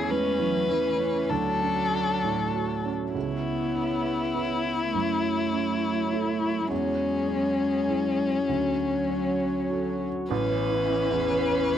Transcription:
Already playing: felt piano E2 C#4, cello E3, analog synth pad A3 E4 C#5, viola E4, violin G#4
0.10 cello G#3, viola C#4, felt piano E4, violin B4
0.39 felt piano E3, cello F#3
0.68 cello E3, viola C#4, felt piano E4
1.00 cello E3, felt piano C#4
1.29 felt piano D2, cello F#3, viola D4, analog synth pad F#4, violin A4
1.61 felt piano C#4
1.93 felt piano F#4
2.23 felt piano A2
2.54 felt piano F#4
2.85 felt piano C#4
3.13 felt piano C#2, analog synth pad B3 E4 C#5, cello B3, violin E4
3.75 felt piano C#4
4.34 felt piano E4 B4
4.93 felt piano F#2, analog synth pad F#3, cello A3
5.53 felt piano C#4
6.12 felt piano E4 A4
6.69 felt piano E2, cello G#3, violin C#4, analog synth pad G#4
7.28 felt piano C#4
7.88 felt piano E4 G#4
8.48 felt piano D2, cello F#3, analog synth pad F#4 C#5
9.09 felt piano C#4
9.70 felt piano F#4 A4
10.30 felt piano A1, cello E3, analog synth pad B3 E4 C#5, viola C#4, violin B4
10.50 felt piano B4
10.70 felt piano E4
10.90 felt piano C#4
11.11 felt piano E2
11.30 felt piano B4
11.50 felt piano C#5
11.69 felt piano B4

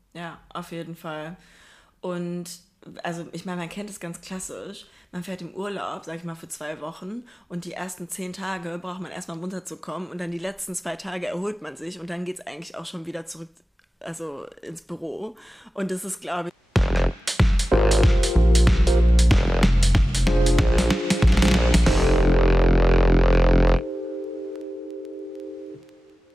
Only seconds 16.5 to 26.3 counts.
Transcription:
16.76 wobble bass F1, kick, snare
16.96 cross-stick
17.28 closed hi-hat
17.40 kick, snare
17.59 closed hi-hat
17.71 wobble bass G#1, tine electric piano F4 G4 A#4 C5
17.91 closed hi-hat
18.03 kick, snare
18.23 closed hi-hat
18.35 analog synth bass A#1
18.55 closed hi-hat
18.67 kick, snare
18.87 tine electric piano F4 G4 A#4 C5, closed hi-hat
19.19 closed hi-hat
19.31 wobble bass F1, kick, snare
19.63 analog synth bass F1, snare
19.83 closed hi-hat
19.95 kick, snare
20.15 closed hi-hat
20.27 tine electric piano D4 F4 G#4 C5, snare
20.46 closed hi-hat
20.58 wobble bass A#1, kick, snare
20.78 snare, closed hi-hat
20.90 snare
21.10 snare, closed hi-hat
21.22 analog synth bass A#1, kick, snare
21.27 snare
21.32 snare
21.37 snare
21.42 tine electric piano D4 F4 G#4 C5, snare, closed hi-hat
21.45 snare
21.48 snare
21.51 snare
21.54 wobble bass A#1, snare
21.74 analog synth bass A#1, snare, closed hi-hat
21.86 wobble bass F1, tine electric piano D#4 G4 A4 C5, snare, floor tom, open hi-hat

